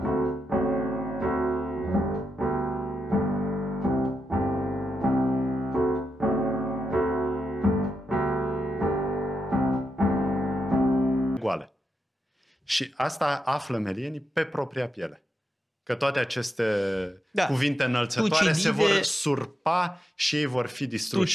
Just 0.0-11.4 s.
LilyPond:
\new Staff \with { instrumentName = "Grand piano" } { \clef bass \time 4/4 \key c \major \tempo 4 = 126 << { <d, d a c' fis'>8 r8 <a,, a, d a c' fis'>4. <d, d a c' fis'>4. | <g,, g, d g b g'>8 r8 <d, d g b g'>4. <g,, g, d g b g'>4. | <c, c e g c' g'>8 r8 <g,, g, e g c' g'>4. <c, c e g c' g'>4. | <d, d a c' fis'>8 r8 <a,, a, d a c' fis'>4. <d, d a c' fis'>4. |
<g,, g, d g b g'>8 r8 <d, d g b g'>4. <g,, g, d g b g'>4. | <c, c e g c' g'>8 r8 <g,, g, e g c' g'>4. <c, c e g c' g'>4. | } \\ { r2. r8 r32 e,32 f,32 fis,32 | r1 | r1 | r1 |
r1 | r1 | } >> }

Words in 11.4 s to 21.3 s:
goale. Și asta află melienii pe propria piele. Că toate aceste da. cuvinte înălțătoare Tucidide, se vor surpa și ei vor fi distruși.